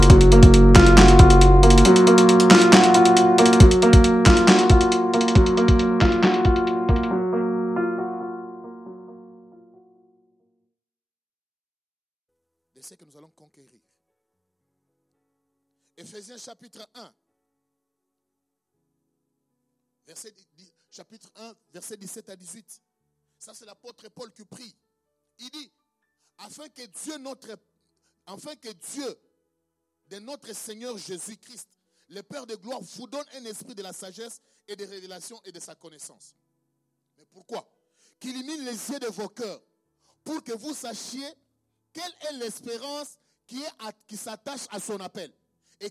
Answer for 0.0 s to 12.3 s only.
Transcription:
Already playing: F#3 A#3 F4 F#4
0.03 closed hi-hat
0.10 F#1 F#3, kick, closed hi-hat
0.21 closed hi-hat
0.32 A#3, closed hi-hat
0.43 F#1, kick, closed hi-hat
0.54 closed hi-hat
0.75 F#1 F4, kick, snare, clap, closed hi-hat
0.86 closed hi-hat
0.97 F#4, snare, clap, closed hi-hat
1.08 closed hi-hat
1.19 F#1 F4, kick, closed hi-hat
1.30 closed hi-hat
1.41 closed hi-hat
1.63 A#3, closed hi-hat
1.70 closed hi-hat
1.78 closed hi-hat
1.85 F#3, closed hi-hat
1.96 closed hi-hat
2.07 A#3, closed hi-hat
2.18 closed hi-hat
2.29 closed hi-hat
2.40 closed hi-hat
2.51 F4, snare, clap, open hi-hat
2.62 closed hi-hat
2.73 F#4, snare, clap, closed hi-hat
2.84 closed hi-hat
2.94 F4, closed hi-hat
3.05 closed hi-hat
3.17 closed hi-hat
3.38 A#3, closed hi-hat
3.46 closed hi-hat
3.53 closed hi-hat
3.60 F#3, kick, closed hi-hat
3.71 closed hi-hat
3.82 A#3, closed hi-hat
3.93 kick, closed hi-hat
4.04 closed hi-hat
4.26 F4, kick, snare, clap, closed hi-hat
4.37 closed hi-hat
4.48 F#4, snare, clap, closed hi-hat
4.59 closed hi-hat
4.70 F4, kick, closed hi-hat
4.81 closed hi-hat
4.92 closed hi-hat
5.14 A#3, closed hi-hat
5.21 closed hi-hat
5.28 closed hi-hat
5.35 F#3, kick, closed hi-hat
5.46 closed hi-hat
5.57 A#3, closed hi-hat
5.68 kick, closed hi-hat
5.79 closed hi-hat
6.01 F4, kick, snare, clap, closed hi-hat
6.12 closed hi-hat
6.23 F#4, snare, clap, closed hi-hat
6.34 closed hi-hat
6.45 F4, kick, closed hi-hat
6.56 closed hi-hat
6.67 closed hi-hat
6.89 A#3, kick, closed hi-hat
6.96 closed hi-hat
7.03 closed hi-hat
7.11 F#3
7.33 A#3
7.76 F4
7.98 F#4
8.20 F4
8.64 A#3
8.86 F#3
9.08 A#3
9.52 F4
9.73 F#4
9.95 F4
10.39 A#3

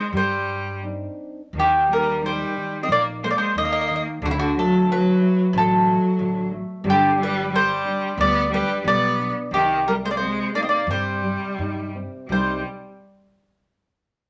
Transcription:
Already playing: G#3 C5
0.13 G2 G3
0.17 C5
0.83 C4 D4 D#4
1.53 D#2 D#3
1.59 G4
1.88 G3 A#3
1.93 A#4
2.21 G3 D#4
2.26 C5
2.56 D#3
2.82 C4 D#5
2.88 A#1 A#3 D#4
2.92 D5
3.22 G#3 A#3 C5
3.27 A#3 D5
3.35 G#3 C5
3.55 D#2 A#3 D#4 D#5
3.65 D#5
3.72 D#5
3.81 D#5
3.88 D#3 D#5
3.96 D#5
4.22 D2 D3 F#4
4.29 C3 E4
4.36 D3 F#4
4.55 F#3 A3 A4
4.88 D3 F#3 B4
5.20 A3
5.52 A1 D3 F#3
5.58 A4
5.86 A3
6.19 A1 D3
6.51 A3
6.84 G1 D3 G3
6.90 G4
7.17 G3 D4
7.23 B4
7.50 G3
7.56 C5
7.85 D4
8.18 D2 G3 B3 D5
8.51 G3 D4 B4
8.84 B1 G3 B3 D5
9.19 D4
9.51 C2 C3 D#3 G4
9.87 G3 A#4
10.04 G#3 C5
10.11 A#3 D5
10.17 G#3 C4 C5
10.55 A#3 D#4 D5
10.63 C4 D#5
10.68 A#3 D5
10.87 G2 G3 C4 C5
11.23 G3
11.59 G2 D#4
11.95 C4
12.28 C2 C3 G3 C4 D#4 G4
12.32 C5

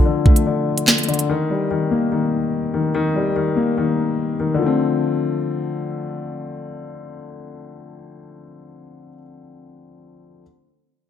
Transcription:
Already playing: D3 F3 A3
0.05 D3
0.26 A3, kick
0.36 closed hi-hat
0.47 D3
0.78 closed hi-hat
0.87 snare, clap
0.98 closed hi-hat
1.03 closed hi-hat
1.08 D3, closed hi-hat
1.14 closed hi-hat
1.19 closed hi-hat
1.29 D#3
1.50 G3
1.71 D#3
1.91 A#3
2.12 D#3
2.74 D#3
2.94 D#3
3.15 G3
3.36 D#3
3.56 A#3
3.78 D#3
4.40 D#3
4.54 D3 F3
4.62 A3 C4

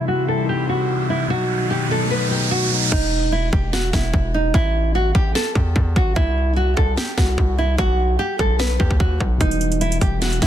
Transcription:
Already playing: C3 E3 G3 C4 E4, riser
0.08 F#4
0.26 C3 G3 A4
0.31 E4
0.36 C3 G3
0.42 D#4
0.49 G4
0.66 C3 G3 F#4
0.72 E4
1.10 E4
1.27 B2 D#3 F#3 B3 F#4
1.33 D#4
1.70 G4
1.88 B2 F#3 A4
1.94 D#4
1.98 B2 F#3
2.04 A3
2.10 B4
2.28 B2 F#3 G4
2.34 D#4
2.51 F#4
2.69 B2 F#3
2.75 D#4
2.92 E1 D#4, kick, crash
3.32 E4
3.53 E1 G4, kick
3.73 F#4, snare
3.93 E1 E4, kick, snare
4.14 E1, kick
4.34 D#4
4.54 A1 E4, kick
4.95 F#4
5.15 A1 G4, kick
5.35 A4, snare
5.55 E2 G4, kick
5.76 E2, kick
5.96 A1 F#4, kick
6.16 C2 E4, kick
6.56 F#4
6.77 C2 A4, kick
6.97 G4, snare
7.18 C2 F#4, kick, snare
7.38 C2, kick
7.58 E4
7.78 B1 F#4, kick
8.19 G4
8.39 B1 A4, kick
8.59 B4, snare
8.80 D#2 G4, kick
8.91 kick
9.00 F#4, kick
9.20 B1, kick
9.38 E1 B2 G3 D#4, kick, closed hi-hat
9.44 E3
9.51 closed hi-hat
9.61 closed hi-hat
9.72 closed hi-hat
9.81 E4, closed hi-hat
9.92 closed hi-hat
10.01 E1 G4, kick, closed hi-hat
10.22 F#4, snare, closed hi-hat
10.32 closed hi-hat
10.39 E1 B2 G3 E4, kick, snare, closed hi-hat

